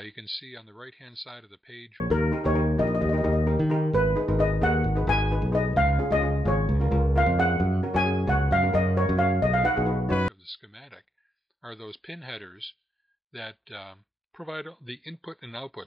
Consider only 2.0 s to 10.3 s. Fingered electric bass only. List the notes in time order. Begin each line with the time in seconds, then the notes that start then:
2.10 D#2
2.45 D#2
2.79 A#1
3.02 D#2
3.25 D#2
3.59 D#3
3.93 G#1
4.28 G#1
4.62 D#2
4.84 G#1
5.07 G#1
5.42 B1
5.76 C#2
6.11 C#2
6.45 G#1
6.69 C#2
6.92 C#2
7.26 F2
7.60 F#2
7.95 F#2
8.27 C#2
8.51 F#2
8.74 F#2
9.09 F#2
9.42 B1
9.77 B1
10.11 F#2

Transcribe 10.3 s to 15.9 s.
of the schematic are those pin headers that um, provide the input and output.